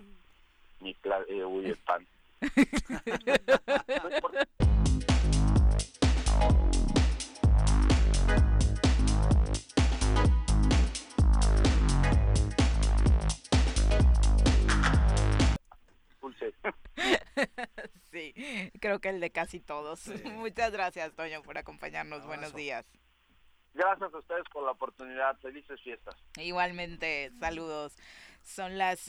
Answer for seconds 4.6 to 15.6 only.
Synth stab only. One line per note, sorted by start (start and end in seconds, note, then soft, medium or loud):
6.41 6.46 B3 medium
6.41 6.46 D#4 medium
6.41 6.46 G#4 medium
6.41 6.46 B4 medium
8.28 8.34 B3 medium
8.28 8.34 D#4 medium
8.28 8.34 G#4 medium
8.28 8.34 B4 medium
10.16 10.21 B3 medium
10.16 10.21 D#4 medium
10.16 10.21 G#4 medium
10.16 10.21 B4 medium
12.03 12.09 B3 medium
12.03 12.09 D#4 medium
12.03 12.09 G#4 medium
12.03 12.09 B4 medium
13.91 13.96 B3 medium
13.91 13.96 D#4 medium
13.91 13.96 G#4 medium
13.91 13.96 B4 medium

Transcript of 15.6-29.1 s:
sí, creo que el de casi todos. Muchas gracias, Toño, por acompañarnos. Buenos días. Gracias a ustedes por la oportunidad. Felices fiestas. Igualmente, saludos. Son las